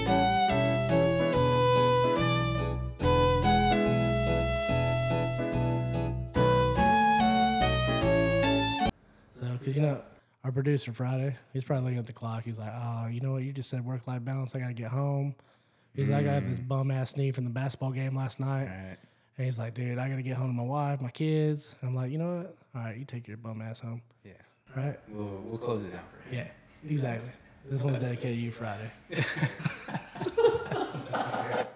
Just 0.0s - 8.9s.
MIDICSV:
0, 0, Header, 1, 6, 480
1, 0, Start_track
1, 0, Tempo, 417827
1, 1535, Time_signature, 4, 2, 24, 8
1, 10219, End_track
2, 0, Start_track
2, 0, Title_t, "Fiddle"
2, 0, Program_c, 0, 110
2, 85, Note_on_c, 0, 78, 96
2, 563, Note_on_c, 0, 76, 95
2, 580, Note_off_c, 0, 78, 0
2, 1038, Note_off_c, 0, 76, 0
2, 1045, Note_on_c, 0, 73, 89
2, 1522, Note_on_c, 0, 71, 97
2, 1539, Note_off_c, 0, 73, 0
2, 2490, Note_off_c, 0, 71, 0
2, 2497, Note_on_c, 0, 74, 79
2, 2943, Note_off_c, 0, 74, 0
2, 3480, Note_on_c, 0, 71, 98
2, 3916, Note_off_c, 0, 71, 0
2, 3953, Note_on_c, 0, 78, 97
2, 4274, Note_on_c, 0, 76, 93
2, 4291, Note_off_c, 0, 78, 0
2, 6829, Note_off_c, 0, 76, 0
2, 7296, Note_on_c, 0, 71, 89
2, 7743, Note_off_c, 0, 71, 0
2, 7778, Note_on_c, 0, 80, 98
2, 8271, Note_on_c, 0, 78, 103
2, 8288, Note_off_c, 0, 80, 0
2, 8747, Note_on_c, 0, 75, 86
2, 8764, Note_off_c, 0, 78, 0
2, 9221, Note_off_c, 0, 75, 0
2, 9226, Note_on_c, 0, 73, 98
2, 9693, Note_on_c, 0, 81, 95
2, 9710, Note_off_c, 0, 73, 0
2, 10107, Note_off_c, 0, 81, 0
2, 10114, Note_on_c, 0, 78, 72
2, 10170, Note_on_c, 0, 79, 100
2, 10187, Note_off_c, 0, 78, 0
2, 10219, Note_off_c, 0, 79, 0
2, 10219, End_track
3, 0, Start_track
3, 0, Title_t, "Upright piano"
3, 0, Program_c, 1, 0
3, 1371, Note_on_c, 1, 56, 63
3, 1371, Note_on_c, 1, 59, 63
3, 1373, Note_on_c, 1, 64, 78
3, 1375, Note_on_c, 1, 62, 65
3, 1519, Note_off_c, 1, 56, 0
3, 1519, Note_off_c, 1, 59, 0
3, 1521, Note_off_c, 1, 64, 0
3, 1522, Note_off_c, 1, 62, 0
3, 2338, Note_on_c, 1, 59, 63
3, 2341, Note_on_c, 1, 56, 66
3, 2341, Note_on_c, 1, 62, 62
3, 2342, Note_on_c, 1, 64, 77
3, 2484, Note_off_c, 1, 59, 0
3, 2485, Note_off_c, 1, 56, 0
3, 2485, Note_off_c, 1, 62, 0
3, 2486, Note_off_c, 1, 64, 0
3, 4251, Note_on_c, 1, 59, 69
3, 4253, Note_on_c, 1, 56, 76
3, 4255, Note_on_c, 1, 62, 65
3, 4258, Note_on_c, 1, 64, 81
3, 4401, Note_off_c, 1, 59, 0
3, 4402, Note_off_c, 1, 56, 0
3, 4403, Note_off_c, 1, 62, 0
3, 4405, Note_off_c, 1, 64, 0
3, 6180, Note_on_c, 1, 56, 64
3, 6185, Note_on_c, 1, 59, 55
3, 6187, Note_on_c, 1, 62, 55
3, 6188, Note_on_c, 1, 64, 65
3, 6789, Note_off_c, 1, 56, 0
3, 6791, Note_off_c, 1, 59, 0
3, 6793, Note_off_c, 1, 62, 0
3, 6793, Note_off_c, 1, 64, 0
3, 7295, Note_on_c, 1, 57, 58
3, 7297, Note_on_c, 1, 63, 57
3, 7299, Note_on_c, 1, 59, 49
3, 7299, Note_on_c, 1, 66, 69
3, 7578, Note_off_c, 1, 57, 0
3, 7579, Note_off_c, 1, 63, 0
3, 7580, Note_off_c, 1, 66, 0
3, 7581, Note_off_c, 1, 59, 0
3, 9043, Note_on_c, 1, 57, 68
3, 9047, Note_on_c, 1, 61, 62
3, 9049, Note_on_c, 1, 64, 65
3, 9052, Note_on_c, 1, 67, 75
3, 9196, Note_off_c, 1, 57, 0
3, 9198, Note_off_c, 1, 61, 0
3, 9199, Note_off_c, 1, 64, 0
3, 9201, Note_off_c, 1, 67, 0
3, 10219, End_track
4, 0, Start_track
4, 0, Title_t, "Steel-string acoustic guitar"
4, 0, Program_c, 2, 25
4, 88, Note_on_c, 2, 52, 66
4, 93, Note_on_c, 2, 55, 65
4, 96, Note_on_c, 2, 61, 76
4, 99, Note_on_c, 2, 64, 72
4, 101, Note_on_c, 2, 69, 75
4, 225, Note_off_c, 2, 52, 0
4, 227, Note_off_c, 2, 55, 0
4, 229, Note_off_c, 2, 61, 0
4, 231, Note_off_c, 2, 64, 0
4, 231, Note_off_c, 2, 69, 0
4, 563, Note_on_c, 2, 52, 48
4, 564, Note_on_c, 2, 55, 57
4, 571, Note_on_c, 2, 61, 55
4, 571, Note_on_c, 2, 64, 59
4, 578, Note_on_c, 2, 69, 57
4, 822, Note_off_c, 2, 52, 0
4, 823, Note_off_c, 2, 55, 0
4, 826, Note_off_c, 2, 61, 0
4, 827, Note_off_c, 2, 64, 0
4, 830, Note_off_c, 2, 69, 0
4, 1039, Note_on_c, 2, 52, 60
4, 1044, Note_on_c, 2, 55, 68
4, 1047, Note_on_c, 2, 61, 62
4, 1047, Note_on_c, 2, 64, 72
4, 1050, Note_on_c, 2, 69, 66
4, 1181, Note_off_c, 2, 52, 0
4, 1184, Note_off_c, 2, 55, 0
4, 1185, Note_off_c, 2, 61, 0
4, 1185, Note_off_c, 2, 64, 0
4, 1187, Note_off_c, 2, 69, 0
4, 1524, Note_on_c, 2, 52, 60
4, 1524, Note_on_c, 2, 59, 57
4, 1534, Note_on_c, 2, 62, 67
4, 1537, Note_on_c, 2, 68, 64
4, 1784, Note_off_c, 2, 52, 0
4, 1784, Note_off_c, 2, 59, 0
4, 1789, Note_off_c, 2, 62, 0
4, 1790, Note_off_c, 2, 68, 0
4, 2007, Note_on_c, 2, 52, 71
4, 2014, Note_on_c, 2, 59, 72
4, 2018, Note_on_c, 2, 62, 76
4, 2019, Note_on_c, 2, 68, 81
4, 2146, Note_off_c, 2, 52, 0
4, 2149, Note_off_c, 2, 59, 0
4, 2151, Note_off_c, 2, 62, 0
4, 2152, Note_off_c, 2, 68, 0
4, 2497, Note_on_c, 2, 52, 55
4, 2502, Note_on_c, 2, 59, 51
4, 2508, Note_on_c, 2, 62, 55
4, 2510, Note_on_c, 2, 68, 51
4, 2751, Note_off_c, 2, 52, 0
4, 2753, Note_off_c, 2, 59, 0
4, 2756, Note_off_c, 2, 62, 0
4, 2757, Note_off_c, 2, 68, 0
4, 2960, Note_on_c, 2, 52, 68
4, 2969, Note_on_c, 2, 59, 63
4, 2973, Note_on_c, 2, 62, 66
4, 2978, Note_on_c, 2, 68, 75
4, 3103, Note_off_c, 2, 52, 0
4, 3107, Note_off_c, 2, 59, 0
4, 3109, Note_off_c, 2, 62, 0
4, 3112, Note_off_c, 2, 68, 0
4, 3437, Note_on_c, 2, 52, 60
4, 3444, Note_on_c, 2, 59, 60
4, 3448, Note_on_c, 2, 62, 63
4, 3451, Note_on_c, 2, 68, 63
4, 3701, Note_off_c, 2, 52, 0
4, 3705, Note_off_c, 2, 59, 0
4, 3707, Note_off_c, 2, 62, 0
4, 3708, Note_off_c, 2, 68, 0
4, 3935, Note_on_c, 2, 52, 65
4, 3937, Note_on_c, 2, 59, 76
4, 3942, Note_on_c, 2, 62, 73
4, 3949, Note_on_c, 2, 68, 71
4, 4071, Note_off_c, 2, 52, 0
4, 4072, Note_off_c, 2, 59, 0
4, 4074, Note_off_c, 2, 62, 0
4, 4078, Note_off_c, 2, 68, 0
4, 4421, Note_on_c, 2, 52, 53
4, 4426, Note_on_c, 2, 59, 52
4, 4430, Note_on_c, 2, 62, 55
4, 4431, Note_on_c, 2, 68, 57
4, 4673, Note_off_c, 2, 52, 0
4, 4676, Note_off_c, 2, 59, 0
4, 4678, Note_off_c, 2, 62, 0
4, 4679, Note_off_c, 2, 68, 0
4, 4897, Note_on_c, 2, 52, 65
4, 4897, Note_on_c, 2, 59, 72
4, 4900, Note_on_c, 2, 62, 72
4, 4909, Note_on_c, 2, 68, 69
4, 5032, Note_off_c, 2, 52, 0
4, 5032, Note_off_c, 2, 59, 0
4, 5033, Note_off_c, 2, 62, 0
4, 5038, Note_off_c, 2, 68, 0
4, 5379, Note_on_c, 2, 59, 60
4, 5380, Note_on_c, 2, 52, 62
4, 5384, Note_on_c, 2, 62, 63
4, 5389, Note_on_c, 2, 68, 63
4, 5633, Note_off_c, 2, 52, 0
4, 5633, Note_off_c, 2, 59, 0
4, 5635, Note_off_c, 2, 62, 0
4, 5638, Note_off_c, 2, 68, 0
4, 5857, Note_on_c, 2, 52, 66
4, 5861, Note_on_c, 2, 59, 68
4, 5865, Note_on_c, 2, 62, 76
4, 5867, Note_on_c, 2, 68, 70
4, 5992, Note_off_c, 2, 52, 0
4, 5994, Note_off_c, 2, 59, 0
4, 5996, Note_off_c, 2, 62, 0
4, 5997, Note_off_c, 2, 68, 0
4, 6337, Note_on_c, 2, 52, 55
4, 6347, Note_on_c, 2, 59, 53
4, 6351, Note_on_c, 2, 62, 52
4, 6356, Note_on_c, 2, 68, 61
4, 6591, Note_off_c, 2, 52, 0
4, 6597, Note_off_c, 2, 59, 0
4, 6598, Note_off_c, 2, 62, 0
4, 6601, Note_off_c, 2, 68, 0
4, 6818, Note_on_c, 2, 52, 67
4, 6821, Note_on_c, 2, 59, 61
4, 6827, Note_on_c, 2, 62, 70
4, 6828, Note_on_c, 2, 68, 71
4, 6953, Note_off_c, 2, 52, 0
4, 6954, Note_off_c, 2, 59, 0
4, 6957, Note_off_c, 2, 62, 0
4, 6958, Note_off_c, 2, 68, 0
4, 7306, Note_on_c, 2, 47, 57
4, 7311, Note_on_c, 2, 54, 56
4, 7312, Note_on_c, 2, 57, 60
4, 7316, Note_on_c, 2, 63, 64
4, 7318, Note_on_c, 2, 66, 59
4, 7556, Note_off_c, 2, 47, 0
4, 7558, Note_off_c, 2, 54, 0
4, 7559, Note_off_c, 2, 57, 0
4, 7561, Note_off_c, 2, 63, 0
4, 7562, Note_off_c, 2, 66, 0
4, 7773, Note_on_c, 2, 47, 63
4, 7773, Note_on_c, 2, 54, 72
4, 7775, Note_on_c, 2, 57, 77
4, 7782, Note_on_c, 2, 63, 66
4, 7783, Note_on_c, 2, 66, 76
4, 7909, Note_off_c, 2, 54, 0
4, 7910, Note_off_c, 2, 47, 0
4, 7911, Note_off_c, 2, 57, 0
4, 7914, Note_off_c, 2, 63, 0
4, 7915, Note_off_c, 2, 66, 0
4, 8248, Note_on_c, 2, 47, 54
4, 8250, Note_on_c, 2, 57, 55
4, 8254, Note_on_c, 2, 54, 60
4, 8257, Note_on_c, 2, 63, 50
4, 8262, Note_on_c, 2, 66, 49
4, 8506, Note_off_c, 2, 47, 0
4, 8508, Note_off_c, 2, 57, 0
4, 8509, Note_off_c, 2, 54, 0
4, 8511, Note_off_c, 2, 63, 0
4, 8513, Note_off_c, 2, 66, 0
4, 8731, Note_on_c, 2, 54, 63
4, 8733, Note_on_c, 2, 47, 68
4, 8738, Note_on_c, 2, 57, 66
4, 8738, Note_on_c, 2, 63, 75
4, 8741, Note_on_c, 2, 66, 74
4, 8868, Note_off_c, 2, 54, 0
4, 8869, Note_off_c, 2, 47, 0
4, 8871, Note_off_c, 2, 63, 0
4, 8872, Note_off_c, 2, 57, 0
4, 8873, Note_off_c, 2, 66, 0
4, 9215, Note_on_c, 2, 52, 57
4, 9222, Note_on_c, 2, 55, 55
4, 9222, Note_on_c, 2, 61, 63
4, 9222, Note_on_c, 2, 64, 67
4, 9225, Note_on_c, 2, 69, 66
4, 9469, Note_off_c, 2, 52, 0
4, 9473, Note_off_c, 2, 55, 0
4, 9473, Note_off_c, 2, 61, 0
4, 9473, Note_off_c, 2, 64, 0
4, 9474, Note_off_c, 2, 69, 0
4, 9682, Note_on_c, 2, 52, 65
4, 9692, Note_on_c, 2, 55, 70
4, 9695, Note_on_c, 2, 64, 67
4, 9695, Note_on_c, 2, 69, 75
4, 9696, Note_on_c, 2, 61, 77
4, 9823, Note_off_c, 2, 52, 0
4, 9828, Note_off_c, 2, 55, 0
4, 9829, Note_off_c, 2, 64, 0
4, 9829, Note_off_c, 2, 69, 0
4, 9830, Note_off_c, 2, 61, 0
4, 10168, Note_on_c, 2, 52, 53
4, 10171, Note_on_c, 2, 55, 51
4, 10176, Note_on_c, 2, 61, 54
4, 10177, Note_on_c, 2, 64, 53
4, 10182, Note_on_c, 2, 69, 55
4, 10219, Note_off_c, 2, 52, 0
4, 10219, Note_off_c, 2, 55, 0
4, 10219, Note_off_c, 2, 61, 0
4, 10219, Note_off_c, 2, 64, 0
4, 10219, Note_off_c, 2, 69, 0
4, 10219, End_track
5, 0, Start_track
5, 0, Title_t, "Hollow-body jazz guitar"
5, 0, Program_c, 3, 26
5, 1512, Note_on_c, 3, 50, 68
5, 2480, Note_off_c, 3, 50, 0
5, 3482, Note_on_c, 3, 50, 68
5, 3917, Note_off_c, 3, 50, 0
5, 3953, Note_on_c, 3, 56, 82
5, 4238, Note_off_c, 3, 56, 0
5, 4272, Note_on_c, 3, 56, 70
5, 6829, Note_off_c, 3, 56, 0
5, 7304, Note_on_c, 3, 51, 69
5, 7747, Note_off_c, 3, 51, 0
5, 10116, Note_on_c, 3, 57, 58
5, 10158, Note_off_c, 3, 57, 0
5, 10172, Note_on_c, 3, 57, 85
5, 10219, Note_off_c, 3, 57, 0
5, 10219, End_track
6, 0, Start_track
6, 0, Title_t, "Upright bass"
6, 0, Program_c, 4, 32
6, 0, Note_on_c, 4, 33, 89
6, 383, Note_off_c, 4, 33, 0
6, 574, Note_on_c, 4, 28, 82
6, 1343, Note_off_c, 4, 28, 0
6, 1541, Note_on_c, 4, 28, 90
6, 2308, Note_off_c, 4, 28, 0
6, 2505, Note_on_c, 4, 35, 80
6, 3270, Note_off_c, 4, 35, 0
6, 3461, Note_on_c, 4, 28, 91
6, 4228, Note_off_c, 4, 28, 0
6, 4426, Note_on_c, 4, 35, 77
6, 5191, Note_off_c, 4, 35, 0
6, 5384, Note_on_c, 4, 28, 85
6, 6149, Note_off_c, 4, 28, 0
6, 6345, Note_on_c, 4, 35, 79
6, 7110, Note_off_c, 4, 35, 0
6, 7301, Note_on_c, 4, 35, 90
6, 7683, Note_off_c, 4, 35, 0
6, 7780, Note_on_c, 4, 39, 85
6, 8187, Note_off_c, 4, 39, 0
6, 8257, Note_on_c, 4, 37, 80
6, 8665, Note_off_c, 4, 37, 0
6, 8732, Note_on_c, 4, 35, 75
6, 9141, Note_off_c, 4, 35, 0
6, 9213, Note_on_c, 4, 33, 91
6, 9981, Note_off_c, 4, 33, 0
6, 10172, Note_on_c, 4, 31, 86
6, 10219, Note_off_c, 4, 31, 0
6, 10219, End_track
0, 0, End_of_file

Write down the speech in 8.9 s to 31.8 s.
So, because you know, our producer Friday, he's probably looking at the clock. He's like, "Oh, you know what? You just said work life balance. I got to get home." He's like, "I got this mm. bum ass knee from the basketball game last night." Right. And he's like, "Dude, I got to get home to my wife, my kids." And I'm like, "You know what? All right, you take your bum ass home." Yeah. Right? We'll we'll close it down for him. Yeah. Exactly. This one's dedicated to you, Friday.